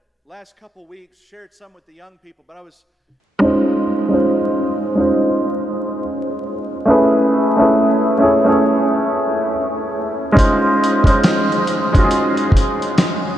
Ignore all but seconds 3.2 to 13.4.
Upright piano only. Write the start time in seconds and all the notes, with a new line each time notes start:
3.39 G#3 C#4 D#4 F4
3.44 C5
4.09 G#3 C#4 D#4 F4
4.14 C5
4.95 G#3 C#4 D#4 F4
5.00 C5
6.85 A3 C#4 E4 G#4
6.90 B4
7.56 A3 C#4 E4
7.61 G#4 B4
8.18 A3 C#4 E4 G#4
8.23 C#5
8.44 A3 C#4 E4 G#4
8.49 C#5
10.32 G#3 C#4 D#4 F4
10.38 C5
11.05 G#3 C#4 D#4 F4
11.09 C5
11.93 G#3 C#4 D#4
11.97 F4 F#4
12.04 G#4